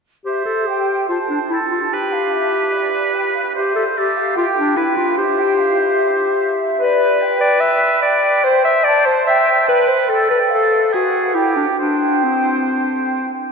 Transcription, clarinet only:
0.25 0.45 G4 medium
0.45 0.68 A4 soft
0.67 1.08 G4 soft
1.09 1.18 F4 soft
1.30 1.39 D4 soft
1.50 1.59 E4 soft
1.71 1.80 F4 soft
1.92 3.33 G4 medium
3.55 3.75 G4 medium
3.76 3.85 A4 medium
3.96 4.36 G4 medium
4.37 4.46 F4 medium
4.58 4.76 D4 medium
4.76 4.96 E4 medium
4.97 5.20 F4 medium
5.18 6.61 G4 medium
6.80 7.37 B4 medium
7.41 7.62 D5 medium
7.60 8.01 E5 medium
8.02 8.46 D5 medium
8.44 8.64 C5 medium
8.65 8.86 E5 medium
8.84 9.07 D5 medium
9.06 9.26 C5 medium
9.27 9.68 E5 medium
9.69 9.89 B4 medium
9.88 10.10 C5 medium
10.09 10.30 A4 medium
10.30 10.40 B4 medium
10.52 10.92 A4 medium
10.94 11.36 F#4 medium
11.34 11.56 E4 medium
11.56 11.66 D4 soft
11.80 12.25 D4 soft
12.24 13.33 C4 soft

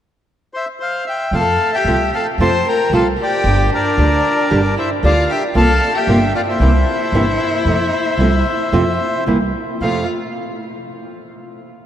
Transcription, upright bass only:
1.31 1.54 F2 medium
1.85 2.08 C2 medium
2.38 2.61 F2 medium
2.90 3.13 C2 medium
3.44 3.67 G1 medium
3.97 4.20 D2 medium
4.51 4.73 G1 medium
5.03 5.25 D2 medium
5.55 5.78 C2 medium
6.07 6.30 G1 medium
6.59 6.82 C2 medium
7.12 7.35 G1 medium
7.65 7.88 F2 medium
8.18 8.41 C2 medium
8.72 8.95 F2 medium
9.26 9.50 C2 medium
9.80 10.03 F2 soft

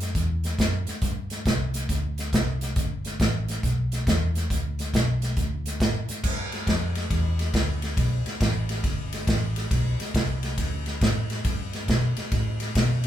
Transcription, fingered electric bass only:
0.00 0.14 F#2 medium
0.15 0.58 E2 medium
0.59 0.85 F#2 medium
0.88 muted fingered electric bass stroke soft
1.02 1.44 G2 medium
1.46 1.88 C2 medium
1.89 2.32 D2 medium
2.33 2.75 C2 medium
2.76 3.19 G1 medium
3.20 3.62 A1 medium
3.63 4.05 B1 medium
4.07 4.49 E2 medium
4.50 4.92 D2 medium
4.94 5.36 B1 medium
5.37 5.79 D2 medium
5.80 6.07 A2 medium
6.09 muted fingered electric bass stroke soft
6.23 6.66 G2 medium
6.67 7.09 F2 medium
7.11 7.53 E2 medium
7.54 7.96 D2 medium
7.97 8.24 B1 medium
8.26 muted fingered electric bass stroke soft
8.41 8.83 A1 medium
8.84 9.26 G1 medium
9.27 9.70 A1 loud
9.71 9.97 B1 medium
10.15 10.57 C2 medium
10.58 11.00 D2 medium
11.02 11.44 A2 medium
11.45 11.87 G2 medium
11.88 12.15 B2 medium
12.18 muted fingered electric bass stroke soft
12.32 12.74 A2 medium
12.76 13.06 B2 medium

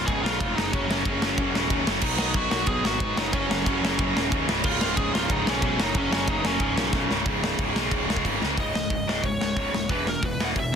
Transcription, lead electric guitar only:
0.06 0.22 G#4 loud
0.23 0.57 F4 loud
0.55 0.72 D#4 loud
0.73 1.83 C#4 loud
2.04 2.18 D#4 medium
2.19 2.36 D#4 loud
2.37 2.50 F#4 loud
2.51 2.67 F#4 medium
2.68 2.85 G#4 loud
2.86 3.19 F#4 loud
3.18 3.33 D#4 medium
3.34 4.45 C#4 loud
4.65 4.80 F4 loud
4.82 4.97 F4 loud
4.97 5.13 G#4 loud
5.14 5.31 F4 medium
5.31 5.48 D#4 medium
5.50 5.62 C#4 medium
5.63 5.80 C#4 medium
5.83 5.97 D#4 medium
5.98 6.11 C#4 medium
6.12 6.29 C#4 medium
6.29 6.46 D#4 medium
6.46 7.11 C#4 medium
8.61 9.25 D#5 medium
9.26 9.93 C#5 medium
9.89 10.07 B4 medium
10.09 10.25 A#4 medium
10.25 10.42 B4 medium
10.44 10.49 F#5 medium
10.60 10.75 E5 medium

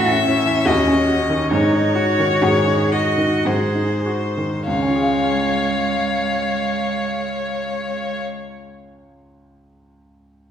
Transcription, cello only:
0.00 0.25 F#4 medium
0.27 1.52 C#4 medium
1.50 1.96 D#4 medium
1.95 2.44 F#4 medium
2.43 2.94 G#4 medium
2.92 3.48 F#4 medium
3.46 4.06 G#4 medium
4.67 8.18 G#3 soft

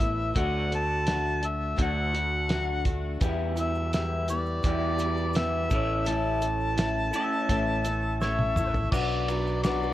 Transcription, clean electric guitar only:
0.00 0.33 A2 medium
0.00 0.33 E3 medium
0.00 0.34 A3 medium
0.00 0.34 B3 medium
0.00 0.34 E4 medium
0.35 1.76 D3 medium
0.35 1.76 A3 medium
0.35 1.77 D4 medium
0.35 1.78 F#4 medium
1.78 3.19 D3 medium
1.78 3.19 A3 medium
1.78 3.20 D4 medium
1.78 3.21 F#4 medium
3.21 4.62 E2 medium
3.21 4.62 B2 medium
3.21 4.64 E3 medium
3.21 4.63 G3 medium
3.21 4.63 B3 medium
3.21 4.67 E4 loud
4.63 5.68 E2 medium
4.63 5.69 B2 medium
4.63 5.69 E3 medium
4.63 5.70 G3 medium
4.63 5.70 B3 medium
4.67 5.71 E4 medium
5.71 7.12 A2 medium
5.71 7.13 E3 medium
5.71 7.13 A3 medium
5.71 7.13 C#4 loud
5.71 7.12 E4 medium
7.13 8.56 E3 medium
7.13 8.55 A3 medium
7.13 8.55 C#4 medium
7.13 8.54 E4 medium
7.17 8.56 A2 medium
8.93 9.93 B2 medium
9.29 9.63 F#3 medium
9.64 9.93 F#3 medium

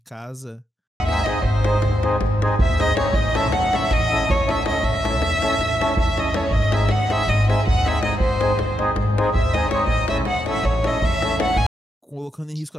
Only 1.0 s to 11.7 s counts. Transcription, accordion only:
1.09 1.21 G#3 medium
1.09 1.21 C4 medium
1.09 1.22 D#4 soft
1.09 1.22 G#4 medium
1.27 1.38 G#3 medium
1.27 1.39 C4 medium
1.27 1.39 D#4 medium
1.27 1.39 G#4 medium
1.65 1.77 G#3 medium
1.65 1.77 C4 medium
1.65 1.77 D#4 medium
1.65 1.78 G#4 medium
2.03 2.16 G#3 medium
2.03 2.16 C4 medium
2.03 2.16 D#4 medium
2.03 2.17 G#4 medium
2.42 2.54 G#3 medium
2.42 2.54 C4 medium
2.42 2.55 D#4 medium
2.42 2.55 G#4 medium
2.79 2.91 G#3 medium
2.79 2.91 C4 medium
2.79 2.92 D#4 medium
2.79 2.92 G#4 medium
2.96 3.08 G#3 medium
2.96 3.08 C4 medium
2.96 3.09 D#4 soft
2.96 3.09 G#4 medium
3.34 3.46 A3 medium
3.34 3.47 C#4 medium
3.34 3.47 E4 medium
3.34 3.47 A4 medium
3.72 3.84 A3 medium
3.72 3.85 C#4 medium
3.72 3.85 E4 medium
3.72 3.85 A4 medium
4.10 4.23 A3 medium
4.10 4.23 C#4 medium
4.10 4.23 E4 medium
4.10 4.24 A4 medium
4.47 4.59 A3 medium
4.47 4.59 C#4 medium
4.47 4.60 E4 medium
4.47 4.60 A4 medium
4.65 4.77 A3 medium
4.65 4.77 C#4 medium
4.65 4.77 E4 medium
4.65 4.78 A4 medium
5.03 5.15 A3 medium
5.03 5.16 C#4 medium
5.03 5.16 E4 medium
5.03 5.16 A4 medium
5.42 5.54 A3 medium
5.42 5.54 C#4 medium
5.42 5.55 E4 medium
5.42 5.55 A4 medium
5.81 5.93 A3 medium
5.81 5.93 C#4 medium
5.81 5.93 E4 medium
5.81 5.93 A4 medium
6.17 6.29 A3 medium
6.17 6.29 C#4 medium
6.17 6.29 E4 soft
6.17 6.29 A4 medium
6.34 6.46 A3 medium
6.34 6.46 C#4 medium
6.34 6.46 E4 medium
6.34 6.46 A4 medium
6.71 6.84 G#3 medium
6.71 6.84 C4 medium
6.71 6.84 D#4 soft
6.71 6.85 G#4 medium
7.10 7.22 G#3 medium
7.10 7.22 C4 medium
7.10 7.23 D#4 soft
7.10 7.23 G#4 medium
7.48 7.60 G#3 medium
7.48 7.60 C4 medium
7.48 7.61 D#4 medium
7.48 7.61 G#4 medium
7.86 7.97 G#3 medium
7.86 7.97 C4 medium
7.86 7.98 D#4 medium
7.86 7.98 G#4 medium
8.02 8.14 G#3 medium
8.02 8.14 C4 medium
8.02 8.15 D#4 medium
8.02 8.15 G#4 medium
8.40 8.52 G#3 medium
8.40 8.53 C4 medium
8.40 8.53 D#4 medium
8.40 8.53 G#4 medium
8.78 8.90 G#3 medium
8.78 8.91 C4 medium
8.78 8.91 D#4 medium
8.78 8.91 G#4 medium
9.17 9.29 G#3 medium
9.17 9.29 C4 medium
9.17 9.30 D#4 medium
9.17 9.30 G#4 medium
9.55 9.66 G#3 medium
9.55 9.66 C4 medium
9.55 9.67 D#4 medium
9.55 9.67 G#4 medium
9.73 9.83 G#3 medium
9.73 9.84 C4 medium
9.73 9.84 D#4 medium
9.73 9.84 G#4 medium
10.09 10.21 A3 medium
10.09 10.21 C#4 medium
10.09 10.22 E4 medium
10.09 10.22 A4 medium
10.47 10.59 A3 medium
10.47 10.59 C#4 soft
10.47 10.60 E4 medium
10.47 10.60 A4 medium
10.85 10.97 A3 medium
10.85 10.97 C#4 medium
10.85 10.98 E4 medium
10.85 10.98 A4 medium
11.22 11.34 A3 medium
11.22 11.34 C#4 medium
11.22 11.34 E4 medium
11.22 11.35 A4 medium
11.39 11.51 A3 medium
11.39 11.51 C#4 medium
11.39 11.51 E4 medium
11.39 11.52 A4 medium

